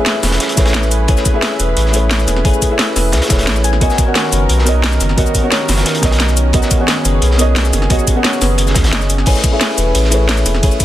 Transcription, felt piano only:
0.00 0.55 A3 medium
0.00 0.56 E4 medium
0.00 0.57 G#4 medium
0.00 0.58 B4 medium
0.00 0.59 C#5 medium
0.00 1.35 E5 medium
0.55 1.05 A3 medium
0.55 1.06 E4 medium
0.55 1.06 G#4 medium
0.55 1.07 B4 medium
0.59 1.07 C#5 medium
1.07 1.31 A3 medium
1.07 1.32 E4 medium
1.07 1.32 G#4 medium
1.07 1.32 B4 medium
1.07 1.33 C#5 medium
1.33 1.45 A3 medium
1.33 1.45 E4 medium
1.33 1.45 G#4 medium
1.33 1.46 B4 medium
1.33 1.46 E5 medium
1.92 2.42 A3 medium
1.92 2.42 E4 medium
1.92 2.43 G#4 medium
1.92 2.43 B4 medium
1.96 2.44 C#5 medium
2.44 2.68 A3 medium
2.44 2.68 E4 medium
2.44 2.68 G#4 medium
2.44 2.69 B4 medium
2.44 2.69 C#5 medium
2.69 2.81 A3 medium
2.69 2.82 E4 medium
2.69 2.82 G#4 medium
2.69 2.82 B4 medium
2.69 2.82 E5 medium
3.28 3.78 A3 medium
3.28 3.79 E4 medium
3.28 3.79 G#4 medium
3.28 3.80 B4 medium
3.32 3.80 C#5 medium
3.80 4.04 B3 medium
3.80 4.05 F#4 medium
3.80 4.05 A#4 medium
3.80 4.05 C#5 medium
3.80 4.05 D#5 medium
4.06 4.18 B3 medium
4.06 4.18 F#4 medium
4.06 4.18 A#4 medium
4.06 4.18 C#5 medium
4.06 4.19 F#5 medium
4.64 5.15 B3 medium
4.64 5.15 F#4 medium
4.64 5.16 A#4 medium
4.64 5.16 C#5 medium
4.69 5.17 D#5 medium
5.16 5.41 B3 medium
5.16 5.41 F#4 medium
5.16 5.41 A#4 medium
5.16 5.41 C#5 medium
5.16 5.42 D#5 medium
5.42 5.54 B3 medium
5.42 5.54 F#4 medium
5.42 5.54 A#4 medium
5.42 5.55 C#5 medium
5.42 5.55 F#5 medium
6.01 6.51 B3 medium
6.01 6.51 F#4 medium
6.01 6.52 A#4 medium
6.01 6.52 C#5 medium
6.05 6.53 D#5 medium
6.53 6.77 B3 medium
6.53 6.77 F#4 medium
6.53 6.77 A#4 medium
6.53 6.78 C#5 medium
6.53 6.78 D#5 medium
6.79 6.90 B3 medium
6.79 6.91 F#4 medium
6.79 6.91 A#4 medium
6.79 6.91 C#5 medium
6.79 6.91 F#5 medium
7.37 7.87 B3 medium
7.37 7.88 F#4 medium
7.37 7.88 A#4 medium
7.37 7.89 C#5 medium
7.41 7.89 D#5 loud
7.89 8.13 B3 medium
7.89 8.14 F#4 medium
7.89 8.14 A#4 medium
7.89 8.14 C#5 medium
7.89 8.14 D#5 loud
8.15 8.27 B3 medium
8.15 8.27 F#4 medium
8.15 8.27 A#4 medium
8.15 8.27 C#5 medium
8.15 8.28 F#5 medium
9.26 9.50 A3 medium
9.26 9.50 E4 medium
9.26 9.50 G#4 medium
9.26 9.51 B4 medium
9.26 9.51 C#5 medium
9.51 9.63 A3 medium
9.51 9.63 E4 medium
9.51 9.64 G#4 medium
9.51 9.64 B4 medium
9.51 9.64 E5 medium
10.10 10.60 A3 medium
10.10 10.60 E4 medium
10.10 10.61 G#4 medium
10.10 10.61 B4 medium
10.14 10.62 C#5 medium
10.62 10.85 A3 medium
10.62 10.85 E4 medium
10.62 10.85 G#4 medium
10.62 10.85 B4 medium
10.62 10.85 C#5 medium

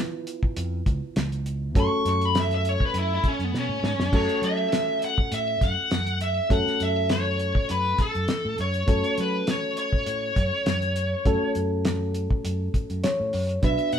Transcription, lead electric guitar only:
1.80 2.07 C#6 loud
2.09 2.25 C#6 loud
2.25 2.37 B5 loud
2.39 2.53 E5 medium
2.55 2.69 E5 medium
2.69 2.82 C#5 loud
2.86 2.97 B4 loud
2.98 3.12 E4 medium
3.15 3.26 E4 medium
3.28 3.44 C#4 medium
3.44 3.58 B3 medium
3.58 4.14 C#4 loud
4.15 4.45 C#5 medium
4.45 4.99 E5 loud
5.05 5.34 F#5 loud
5.34 5.63 E5 medium
5.63 6.18 F#5 loud
6.22 6.52 E5 loud
6.52 6.82 F#5 loud
6.83 7.12 E5 medium
7.12 7.66 C#5 medium
7.71 7.98 B4 medium
8.02 8.56 A4 medium
8.61 9.15 C#5 loud
9.21 9.50 B4 medium
9.50 9.78 C#5 medium
9.79 11.52 C#5 medium
13.65 13.92 E5 medium
13.93 13.98 F#5 medium

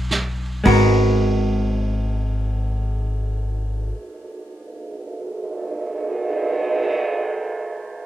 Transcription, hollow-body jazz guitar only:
0.00 0.62 G#3 soft
0.00 0.64 B3 soft
0.00 0.65 F#4 soft
0.00 0.66 A#4 soft
0.64 3.93 G#3 soft
0.64 3.94 B3 soft
0.64 3.95 F#4 soft
0.64 3.96 A#4 soft

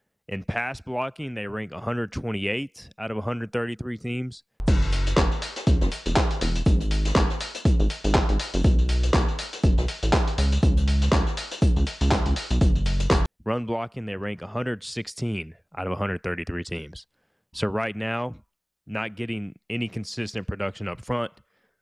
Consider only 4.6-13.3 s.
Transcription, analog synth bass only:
4.68 5.14 F#1 loud
5.17 5.29 F#1 loud
5.67 5.78 C#2 medium
5.81 5.90 F#1 loud
6.06 6.14 E1 medium
6.41 6.62 E1 loud
6.66 7.12 G#1 loud
7.16 7.27 G#1 loud
7.80 7.88 G#1 loud
8.04 8.23 G#1 loud
8.29 8.37 G#1 medium
8.54 8.62 F#1 loud
8.64 9.10 B1 loud
9.14 9.25 B1 loud
9.64 9.75 F#1 loud
9.78 9.86 B1 loud
10.03 10.11 A1 medium
10.38 10.58 C#2 loud
10.63 11.09 C#2 loud
11.13 11.24 C#2 loud
11.76 11.85 C#2 loud
12.01 12.20 C#2 loud
12.26 12.34 C#2 medium
12.51 12.59 B1 loud
12.61 13.07 F#1 loud
13.11 13.22 F#1 loud

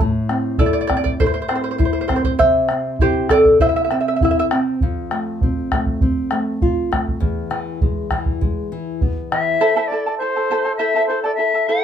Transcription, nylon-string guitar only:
0.01 2.36 A2 medium
0.29 0.58 C4 soft
0.60 0.89 E4 soft
0.90 1.19 C4 soft
1.20 1.49 E4 medium
1.50 1.79 C4 soft
1.79 2.08 E4 soft
2.10 2.39 C4 soft
2.40 4.76 C3 medium
2.71 2.99 C4 soft
3.01 3.29 E4 soft
3.31 3.59 C4 soft
3.60 3.89 E4 soft
3.91 4.19 C4 soft
4.22 4.50 E4 soft
4.52 4.80 C4 soft
4.82 7.17 F2 medium
5.12 5.40 A3 soft
5.43 5.70 C4 soft
5.73 6.01 A3 soft
6.02 6.30 C4 soft
6.32 6.60 A3 soft
6.62 6.90 F4 medium
6.92 7.20 A3 medium
7.20 9.56 E2 medium
7.50 7.79 E3 soft
7.82 8.10 G#3 soft
8.12 8.40 E3 soft
8.41 8.70 G#3 soft
8.72 9.00 E3 soft
9.02 9.30 B3 soft
9.32 9.60 E3 soft

